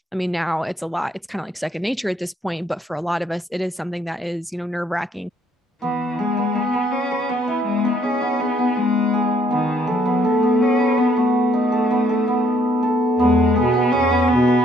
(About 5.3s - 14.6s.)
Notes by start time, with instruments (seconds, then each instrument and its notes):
5.82 cello E3, hammered dulcimer B3
6.18 cello G#3, hammered dulcimer G#4
6.37 hammered dulcimer B3
6.55 cello B3, hammered dulcimer G#4
6.73 hammered dulcimer B3
6.92 cello C#4
7.11 hammered dulcimer B4
7.29 cello B3, hammered dulcimer B3
7.48 hammered dulcimer E4
7.66 cello G#3
7.84 cello B3, hammered dulcimer D#4
8.03 cello C#4, hammered dulcimer G#4
8.22 hammered dulcimer B3
8.40 cello B3, hammered dulcimer G#4
8.58 hammered dulcimer B3
8.77 cello G#3
9.14 hammered dulcimer G#4
9.50 cello D#3, hammered dulcimer B3
9.87 cello F#3, hammered dulcimer A4
10.05 hammered dulcimer B3
10.25 cello A3, hammered dulcimer A4
10.43 hammered dulcimer B3
10.62 cello C#4
10.80 hammered dulcimer B4
10.98 hammered dulcimer B3, cello B3
11.17 cello A3, hammered dulcimer F#4
11.54 hammered dulcimer D#4
11.72 hammered dulcimer A4
11.91 hammered dulcimer B3
12.09 hammered dulcimer A4
12.28 hammered dulcimer B3
12.83 hammered dulcimer A4
13.19 bass clarinet E2, cello G#3, hammered dulcimer B3
13.55 bass clarinet B2, cello B3, hammered dulcimer G#4
13.74 hammered dulcimer B3
13.92 bass clarinet E2, cello C#4, hammered dulcimer G#4
14.11 hammered dulcimer B3
14.28 bass clarinet B2, cello B3
14.48 hammered dulcimer B4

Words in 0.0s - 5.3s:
I mean now it's a lot it's kind of like second nature at this point but for a lot of us it is something that is you know nerve wracking